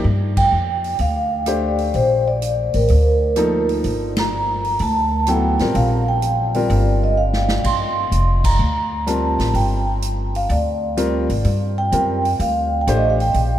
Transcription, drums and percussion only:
0.37 kick medium
0.37 crash medium
0.84 open hi-hat soft
0.99 open hi-hat soft
1.46 cross-stick medium
1.46 closed hi-hat medium
1.78 open hi-hat soft
1.94 open hi-hat soft
2.42 closed hi-hat soft
2.74 open hi-hat soft
2.88 open hi-hat soft
3.36 cross-stick medium
3.36 closed hi-hat soft
3.69 open hi-hat soft
3.84 open hi-hat soft
4.17 snare medium
4.17 ride medium
4.64 open hi-hat soft
4.79 open hi-hat soft
5.27 cross-stick medium
5.27 closed hi-hat soft
5.59 snare soft
5.59 open hi-hat soft
5.75 open hi-hat soft
6.22 closed hi-hat soft
6.54 open hi-hat soft
6.70 open hi-hat soft
7.33 snare medium
7.48 snare medium
7.64 kick medium
7.64 crash medium
8.12 closed hi-hat soft
8.44 kick medium
8.44 crash medium
9.07 cross-stick medium
9.07 closed hi-hat medium
9.39 snare soft
9.39 open hi-hat soft
9.54 open hi-hat soft
10.02 closed hi-hat medium
10.35 open hi-hat soft
10.50 open hi-hat soft
10.97 cross-stick medium
10.97 closed hi-hat soft
11.30 open hi-hat soft
11.44 open hi-hat soft
11.92 closed hi-hat soft
12.25 open hi-hat soft
12.40 open hi-hat soft
12.87 cross-stick medium
12.87 closed hi-hat medium
13.20 open hi-hat soft
13.34 open hi-hat soft

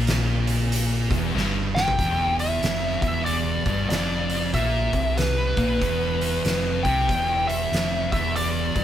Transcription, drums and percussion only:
0.07 snare loud
0.07 closed hi-hat loud
0.47 closed hi-hat medium
0.72 closed hi-hat loud
1.11 kick loud
1.11 closed hi-hat medium
1.37 snare medium
1.76 snare loud
1.88 floor tom medium
1.99 kick medium
1.99 closed hi-hat medium
2.39 closed hi-hat medium
2.63 snare loud
2.63 closed hi-hat medium
3.02 kick loud
3.02 closed hi-hat medium
3.26 closed hi-hat medium
3.66 kick loud
3.66 closed hi-hat medium
3.90 snare loud
3.90 closed hi-hat medium
4.30 closed hi-hat medium
4.54 kick loud
4.54 closed hi-hat medium
4.93 kick loud
4.93 closed hi-hat medium
5.18 snare loud
5.18 closed hi-hat loud
5.57 kick loud
5.57 closed hi-hat medium
5.82 kick loud
5.82 closed hi-hat medium
6.21 closed hi-hat medium
6.45 snare loud
6.45 closed hi-hat loud
6.85 kick loud
6.85 closed hi-hat medium
7.09 kick loud
7.09 closed hi-hat medium
7.49 closed hi-hat medium
7.73 snare loud
7.73 closed hi-hat loud
8.12 kick loud
8.12 closed hi-hat medium
8.36 closed hi-hat medium
8.76 kick loud
8.76 closed hi-hat medium

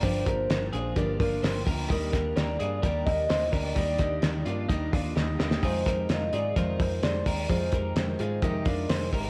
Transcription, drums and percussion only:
0.03 kick loud
0.03 hi-hat pedal medium
0.03 open hi-hat medium
0.26 kick loud
0.26 hi-hat pedal medium
0.26 open hi-hat loud
0.50 snare loud
0.50 hi-hat pedal medium
0.50 open hi-hat loud
0.73 hi-hat pedal medium
0.73 open hi-hat medium
0.96 kick loud
0.96 hi-hat pedal medium
0.96 open hi-hat medium
1.20 kick loud
1.20 hi-hat pedal medium
1.20 open hi-hat medium
1.43 snare loud
1.43 hi-hat pedal medium
1.43 open hi-hat loud
1.67 kick loud
1.67 hi-hat pedal medium
1.67 open hi-hat medium
1.90 kick loud
1.90 hi-hat pedal medium
1.90 open hi-hat medium
2.13 kick loud
2.13 snare soft
2.13 hi-hat pedal medium
2.13 open hi-hat loud
2.37 snare loud
2.37 hi-hat pedal medium
2.37 open hi-hat medium
2.60 hi-hat pedal medium
2.60 open hi-hat medium
2.83 kick loud
2.83 hi-hat pedal medium
2.83 open hi-hat medium
3.07 kick loud
3.07 hi-hat pedal medium
3.07 open hi-hat medium
3.29 snare loud
3.29 hi-hat pedal medium
3.29 open hi-hat loud
3.53 kick loud
3.53 hi-hat pedal medium
3.53 open hi-hat medium
3.76 kick loud
3.76 hi-hat pedal medium
3.76 open hi-hat medium
3.98 kick loud
3.98 snare soft
3.98 hi-hat pedal medium
3.98 open hi-hat loud
4.22 snare loud
4.22 hi-hat pedal medium
4.22 open hi-hat medium
4.46 hi-hat pedal medium
4.46 open hi-hat medium
4.70 kick loud
4.70 hi-hat pedal medium
4.70 open hi-hat medium
4.93 kick loud
4.93 hi-hat pedal medium
4.93 open hi-hat medium
5.17 snare medium
5.40 snare loud
5.51 snare loud
5.63 kick loud
5.63 hi-hat pedal medium
5.63 open hi-hat medium
5.86 kick loud
5.86 snare soft
5.86 hi-hat pedal medium
5.86 open hi-hat loud
6.09 snare loud
6.09 hi-hat pedal medium
6.09 open hi-hat loud
6.33 hi-hat pedal medium
6.33 open hi-hat medium
6.56 kick loud
6.56 hi-hat pedal medium
6.56 open hi-hat medium
6.79 kick loud
6.79 hi-hat pedal medium
6.79 open hi-hat medium
7.03 snare loud
7.03 hi-hat pedal medium
7.03 open hi-hat loud
7.26 kick loud
7.26 hi-hat pedal medium
7.26 open hi-hat medium
7.49 kick loud
7.49 hi-hat pedal medium
7.49 open hi-hat medium
7.72 kick loud
7.72 hi-hat pedal medium
7.72 open hi-hat loud
7.96 snare loud
7.96 hi-hat pedal medium
7.96 open hi-hat medium
8.19 hi-hat pedal medium
8.19 open hi-hat medium
8.42 kick loud
8.42 hi-hat pedal medium
8.42 open hi-hat medium
8.65 kick loud
8.65 hi-hat pedal medium
8.65 open hi-hat medium
8.89 snare loud
8.89 hi-hat pedal medium
8.89 open hi-hat loud
9.13 kick loud
9.13 hi-hat pedal medium
9.13 open hi-hat medium

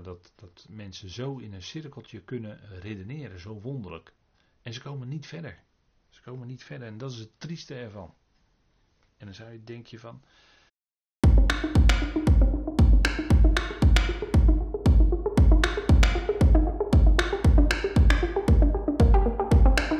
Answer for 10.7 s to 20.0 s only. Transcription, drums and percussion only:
11.24 kick loud
11.50 finger snap medium
11.75 kick loud
11.89 finger snap medium
12.27 kick loud
12.79 kick loud
13.05 finger snap medium
13.30 kick loud
13.57 finger snap medium
13.82 kick loud
13.96 finger snap medium
14.34 kick loud
14.86 kick loud
15.37 kick loud
15.64 finger snap medium
15.89 kick loud
16.03 finger snap medium
16.41 kick loud
16.93 kick loud
17.19 finger snap medium
17.44 kick loud
17.71 finger snap medium
17.96 kick loud
18.10 finger snap medium
18.48 kick loud
19.00 kick loud
19.51 kick loud
19.78 finger snap medium

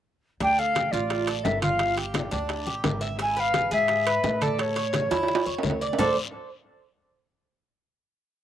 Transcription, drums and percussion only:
0.40 high bongo medium
0.40 high conga soft
0.40 high timbale medium
0.40 long guiro medium
0.58 high bongo soft
0.58 high conga soft
0.75 high bongo medium
0.75 high conga medium
0.75 high timbale medium
0.75 low timbale medium
0.75 short guiro medium
0.93 high bongo soft
0.93 high conga soft
0.93 short guiro medium
1.10 high bongo medium
1.10 high conga soft
1.10 high timbale medium
1.10 long guiro medium
1.27 high bongo soft
1.27 high conga soft
1.27 high timbale medium
1.45 high bongo medium
1.45 low bongo medium
1.45 high conga soft
1.45 low timbale medium
1.45 short guiro medium
1.62 high conga medium
1.62 high timbale medium
1.62 short guiro medium
1.79 high bongo medium
1.79 high conga soft
1.79 high timbale medium
1.79 long guiro medium
1.97 high bongo soft
1.97 high conga soft
1.97 high timbale medium
2.14 high bongo medium
2.14 high conga medium
2.14 high timbale medium
2.14 low timbale medium
2.14 short guiro medium
2.32 high bongo soft
2.32 short guiro medium
2.49 high bongo medium
2.49 high conga soft
2.49 high timbale medium
2.49 long guiro medium
2.67 high bongo soft
2.67 high conga soft
2.84 high bongo medium
2.84 low bongo medium
2.84 high conga medium
2.84 high timbale medium
2.84 low timbale medium
2.84 short guiro medium
3.02 high conga soft
3.02 short guiro medium
3.19 high bongo medium
3.19 high conga soft
3.19 high timbale medium
3.19 long guiro medium
3.36 high bongo soft
3.36 high conga soft
3.54 high bongo medium
3.54 high conga medium
3.54 high timbale medium
3.54 low timbale medium
3.54 short guiro medium
3.72 high bongo soft
3.72 high conga soft
3.72 short guiro medium
3.88 high bongo medium
3.88 high conga soft
3.88 high timbale medium
3.88 long guiro medium
4.06 high bongo soft
4.06 high conga soft
4.06 high timbale medium
4.24 high bongo medium
4.24 low bongo medium
4.24 high conga soft
4.24 low timbale medium
4.24 short guiro medium
4.41 high conga medium
4.41 high timbale medium
4.41 short guiro medium
4.59 high bongo medium
4.59 high conga soft
4.59 high timbale medium
4.59 long guiro medium
4.76 high bongo soft
4.76 high conga soft
4.76 high timbale medium
4.93 high bongo medium
4.93 high conga medium
4.93 high timbale medium
4.93 low timbale medium
4.93 short guiro medium
5.10 high bongo soft
5.10 high timbale medium
5.10 short guiro medium
5.23 high timbale medium
5.28 high bongo medium
5.28 high conga soft
5.28 long guiro medium
5.35 high timbale medium
5.46 high bongo soft
5.46 high conga soft
5.58 low timbale medium
5.63 high bongo medium
5.63 low bongo medium
5.63 high conga medium
5.63 short guiro medium
5.70 low timbale medium
5.81 high conga soft
5.81 short guiro medium
5.93 low timbale medium
5.98 low bongo medium
5.98 low conga medium
5.98 low timbale medium
5.98 long guiro medium

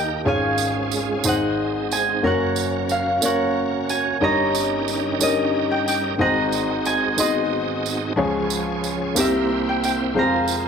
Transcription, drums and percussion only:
0.58 tambourine medium
0.91 tambourine medium
1.24 tambourine loud
1.91 tambourine medium
2.56 tambourine soft
2.89 tambourine medium
3.22 tambourine loud
3.89 tambourine medium
4.55 tambourine medium
4.88 tambourine soft
5.21 tambourine loud
5.88 tambourine medium
6.52 tambourine medium
6.86 tambourine medium
7.18 tambourine loud
7.86 tambourine medium
8.50 tambourine medium
8.84 tambourine medium
9.16 tambourine loud
9.84 tambourine medium
10.48 tambourine medium

